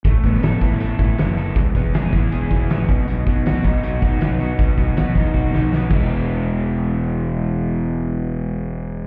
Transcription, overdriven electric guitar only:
X:1
M:4/4
L:1/8
Q:1/4=159
K:E
V:1 name="Overdriven electric guitar"
A, B, A E A E B, A | E, B, G E G E B, B,, | B,, B, F D F D B, F | B,, B, F D F D B, [E,G,B,E]- |
[E,G,B,E]8- | [E,G,B,E]8 |]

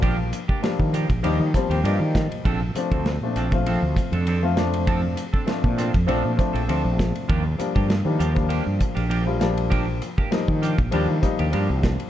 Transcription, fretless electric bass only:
X:1
M:4/4
L:1/16
Q:"Swing 16ths" 1/4=99
K:Eblyd
V:1 name="Fretless electric bass" clef=bass
B,,,3 z2 E,2 B,,, E,, E, z E,, G,, E,2 z | B,,,2 z D,,2 B,, B,,,3 D,, z F,,4- F,,- | F,,3 z2 B,,2 F,, B,,, B,, z B,,, D,, B,,,2 z | E,,2 z G,,2 E, E,,3 G,, z B,,,4- B,,,- |
B,,,3 z2 E,2 B,,, E,, E, z E,, G,, C,,2 z |]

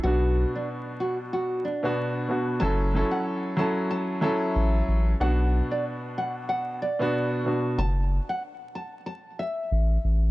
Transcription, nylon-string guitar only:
X:1
M:4/4
L:1/16
Q:"Swing 16ths" 1/4=93
K:F#m
V:1 name="Nylon-string guitar"
F3 D z2 F z F2 D3 z3 | a3 f z2 a z a2 e6 | f3 d z2 f z f2 d3 z3 | a3 f z2 a z a2 e6 |]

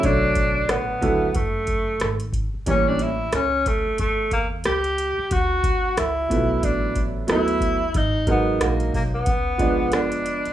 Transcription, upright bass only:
X:1
M:4/4
L:1/16
Q:"Swing 16ths" 1/4=91
K:Bm
V:1 name="Upright bass" clef=bass
B,,,4 A,,,2 C,,2 F,,,4 ^G,,,3 z | A,,,4 C,,3 z E,,4 C,,3 z | D,,4 C,,2 B,,,2 A,,,4 D,,4 | ^G,,,4 ^A,,,2 B,,,2 C,,4 ^E,,,3 z |]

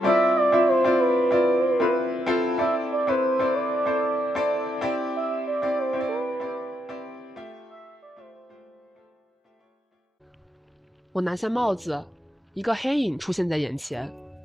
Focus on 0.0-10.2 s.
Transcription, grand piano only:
X:1
M:4/4
L:1/16
Q:"Swing 16ths" 1/4=94
K:Ddor
V:1 name="Grand piano"
[CEFd]3 [CEFe]2 [CEFd]3 [CEFd]3 [CEFB]3 [CEFA]2 | [CEAd]3 [CEAB]2 [CEAd]3 [CEAc]3 [CEAd]3 [CEGd]2- | [CEGd]3 [CEGd]2 [CEG^cd]3 [=CEGd]3 [CEGd]3 [A,FGe]2- | [A,FGe]3 [A,FGe]2 [^G,A,F=Gc]3 [A,FGA]3 [A,FGe] [A,^EG^c]2 [A,EGc]2 |]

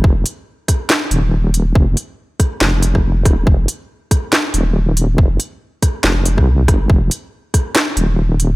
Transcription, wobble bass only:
X:1
M:4/4
L:1/16
Q:"Swing 16ths" 1/4=140
K:Ebmix
V:1 name="Wobble bass" clef=bass
F,,,2 z8 E,,,6 | F,,,2 z6 F,,,6 E,,,2 | F,,,2 z8 E,,,6 | F,,,2 z6 F,,,3 C,,3 G,,,2 |
F,,,2 z8 E,,,6 |]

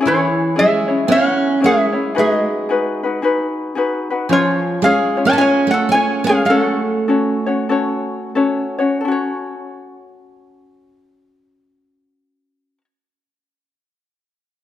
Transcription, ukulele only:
X:1
M:4/4
L:1/8
Q:"Swing" 1/4=104
K:F#m
V:1 name="Ukulele"
[CEGc]2 [CEGc] [CEc] [CEGc]2 [CEGc] [CEc] | [^DFGB]2 [DFGB] [DFB] [DFGB]2 [DFGB] [DFB] | [C^EGc]2 [CEGc] [CEc] [CEGc]2 [CEGc] [CEc] | [CFAc]2 [CFAc] [CFc] [CFAc]2 [CFAc] [CFc] |
[CFAc]8- | [CFAc]8 |]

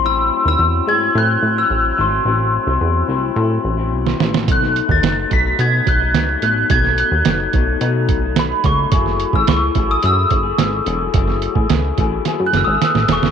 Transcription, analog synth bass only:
X:1
M:4/4
L:1/16
Q:1/4=108
K:Alyd
V:1 name="Analog synth bass" clef=bass
A,,,3 D,, E,,2 G,,2 A,,2 A,,2 A,,,2 G,,,2 | A,,,3 =C,, E,,2 C,,2 A,,2 A,,,2 B,,,2 A,,,2 | B,,,3 D,, F,,,2 B,,,2 B,,2 B,,,2 C,,2 A,,,2 | B,,,3 D,, F,,,2 B,,,2 B,,2 B,,,4 C,,2 |
F,,,3 A,,, C,,2 A,,,2 F,,2 F,,,2 G,,,2 E,,,2 | F,,,3 A,,, C,,2 A,,,2 z F,, F,,, G,,, z A,,, E,,, F,,, |]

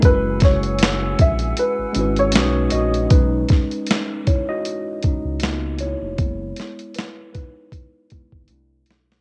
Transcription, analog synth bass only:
X:1
M:4/4
L:1/16
Q:"Swing 16ths" 1/4=78
K:B
V:1 name="Analog synth bass" clef=bass
F,,,6 A,,,2 z G,,, G,,,2 B,,,2 A,,,2 | B,,,2 z8 z C,, C,,3 ^E,,, | F,,,2 z8 z G,,, =C,,2 B,,,2 |]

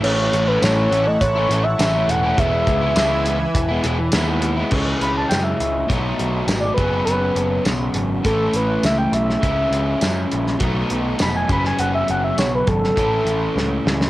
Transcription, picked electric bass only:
X:1
M:4/4
L:1/8
Q:1/4=102
K:Alyd
V:1 name="Picked electric bass" clef=bass
A,,, A,,, A,,, A,,, A,,, A,,, A,,, E,,, | E,,, C,, C,,2 E,,, E,,, D,,2 | C,, C,, F,, C,, B,,, B,,, G,,, F,,, | F,,, F,,, B,,, G,,, A,,, A,,, C,, B,,, |
C,, C,, F,, ^A,,, B,,, B,,, =F,,, ^F,,, | F,,, F,,, B,,, G,,, A,,, A,,, C,, C,, |]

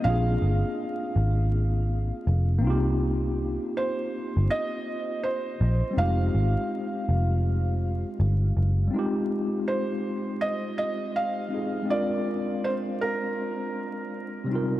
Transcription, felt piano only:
X:1
M:4/4
L:1/8
Q:"Swing 16ths" 1/4=81
K:Fdor
V:1 name="Felt piano"
f6 z2 | z2 c2 e2 c2 | f6 z2 | z2 c2 e e f2 |
d2 c B4 z |]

